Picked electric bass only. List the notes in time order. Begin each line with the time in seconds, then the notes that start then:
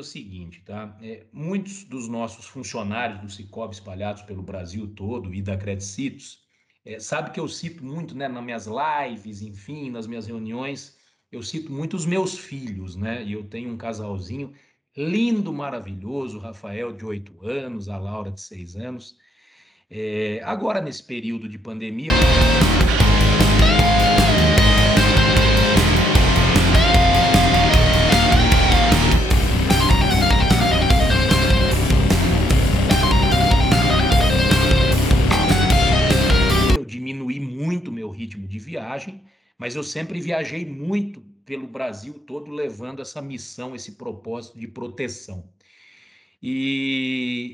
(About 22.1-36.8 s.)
22.22 D#1
22.61 D#1
23.00 G#1
23.20 G#1
23.39 G#1
23.79 G#1
24.18 G#1
24.38 D#2
24.58 G#1
24.77 G#1
24.97 G#1
25.17 G#1
25.37 G#1
25.76 E1
26.15 F1
26.36 F1
26.55 F1
26.95 F1
27.34 F1
27.53 D#1
27.74 D#1
27.93 D#1
28.13 D#1
28.33 D#1
28.52 D#1
28.91 D#1
29.31 C1
29.51 C1
29.71 C1
29.90 C1
30.12 C1
30.31 C1
30.50 A#1
30.70 C1
30.90 C1
31.10 C1
31.31 C1
31.50 C1
31.71 C1
31.91 C1
32.11 F1
32.31 D#1
32.51 C1
32.71 C1
32.91 C1
33.11 C1
33.31 C1
33.51 C1
33.72 A#1
33.91 C1
34.12 C1
34.31 C1
34.51 C1
34.71 C1
34.91 C1
35.11 C1
35.30 D#1
35.50 F#1
35.70 C1
35.90 C1
36.09 C1
36.30 C1
36.49 C1
36.70 C1